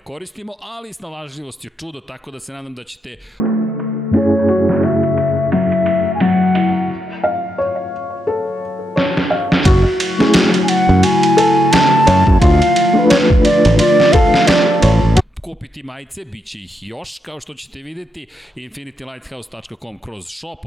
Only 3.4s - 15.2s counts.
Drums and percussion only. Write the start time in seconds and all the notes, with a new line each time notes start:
3.45 ride
3.80 ride
4.14 ride
4.48 ride
4.69 snare
4.83 ride
5.03 ride
5.17 ride
5.52 ride
5.72 ride
5.86 ride
6.20 ride
6.55 ride
8.97 snare
9.17 snare
9.52 snare
9.65 kick, ride
10.00 ride
10.20 snare
10.34 snare, ride
10.54 ride
10.68 ride
11.03 ride
11.23 ride
11.38 ride
11.73 snare, ride
12.07 ride
12.27 kick
12.41 kick, ride
12.62 ride
12.76 ride
13.10 snare, ride
13.30 kick
13.45 ride
13.65 ride
13.79 ride
14.00 snare
14.13 kick, ride
14.34 snare
14.47 snare, ride
14.82 ride
15.17 kick, ride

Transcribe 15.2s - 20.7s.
kupiti majice, bit će ih još, kao što ćete videti, infinitylighthouse.com kroz shop.